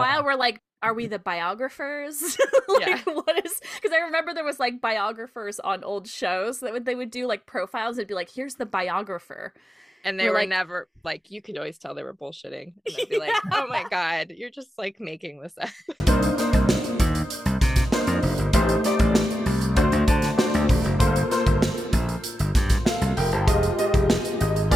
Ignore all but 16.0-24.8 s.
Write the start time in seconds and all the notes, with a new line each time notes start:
16.07 C2 A#3 D4 D#4 C5, kick, closed hi-hat
16.23 closed hi-hat
16.38 A#3 D4 D#4 C5, snare, closed hi-hat
16.53 C2, kick, closed hi-hat
16.69 snare
16.84 closed hi-hat
17.00 D#2, kick, closed hi-hat
17.15 closed hi-hat
17.30 closed hi-hat
17.46 C2, closed hi-hat
17.61 C3, kick, snare, closed hi-hat
17.76 kick, snare, closed hi-hat
17.92 A#3 D4 D#4 C5, snare
18.07 F2, closed hi-hat
18.23 F1, open hi-hat
18.38 G1, closed hi-hat
18.53 A1 A3 D#4 G4 C5, kick, closed hi-hat
18.69 closed hi-hat
18.84 A3 D#4 G4 D5, snare, closed hi-hat
18.99 A1, kick, closed hi-hat
19.15 snare
19.30 closed hi-hat
19.46 C2, open hi-hat
19.61 closed hi-hat
19.76 D2 A3 D4 F#4 C5, kick, closed hi-hat
19.92 D2, closed hi-hat
20.08 D3 A5, kick, closed hi-hat
20.22 snare, closed hi-hat
20.37 A3 D4 F#4 C5 D5, snare
20.54 D2, closed hi-hat
20.69 D#1, kick, open hi-hat
20.84 F#1, closed hi-hat
20.99 G1 A#3 F4 A4 C5, kick, closed hi-hat
21.16 closed hi-hat
21.30 A#3 F4 A4 C5, snare, closed hi-hat
21.46 G1, kick, closed hi-hat
21.62 snare
21.78 closed hi-hat
21.93 A#1, kick, closed hi-hat
22.09 closed hi-hat
22.24 closed hi-hat
22.39 G1, closed hi-hat
22.55 G2, kick, snare, closed hi-hat
22.70 kick, snare, closed hi-hat
22.85 A4 F5, snare
23.01 C2, closed hi-hat
23.17 F1 A#4 G5, open hi-hat
23.32 G1 C5 A5, closed hi-hat
23.47 F1 G#3 F4 G4 D#5, kick, closed hi-hat
23.63 closed hi-hat
23.78 G#3 F4 G4 D#5, closed hi-hat
23.94 F1, kick, closed hi-hat
24.10 snare
24.25 closed hi-hat
24.40 G#1 D#5, closed hi-hat
24.56 closed hi-hat
24.70 A#1 A#3 F4 G#4 D5 F5, kick, closed hi-hat